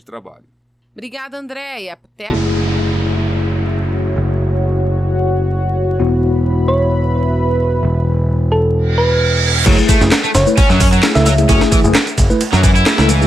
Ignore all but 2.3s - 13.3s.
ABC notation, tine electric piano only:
X:1
M:4/4
L:1/16
Q:1/4=131
K:F#m
V:1 name="Tine electric piano"
[A,EG]16- | [A,EG]16 | [B,EF]16- | [B,EF]16 |
[A,EG]3 [A,EG] z3 [A,EB] z4 [A,EG] [A,EA] z [A,EG] | [A,EG]3 [A,EG] z3 [A,EB] z4 [A,EG] [A,EA] z [A,EG] |]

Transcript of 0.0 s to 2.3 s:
de trabalho. Obrigada, André, e até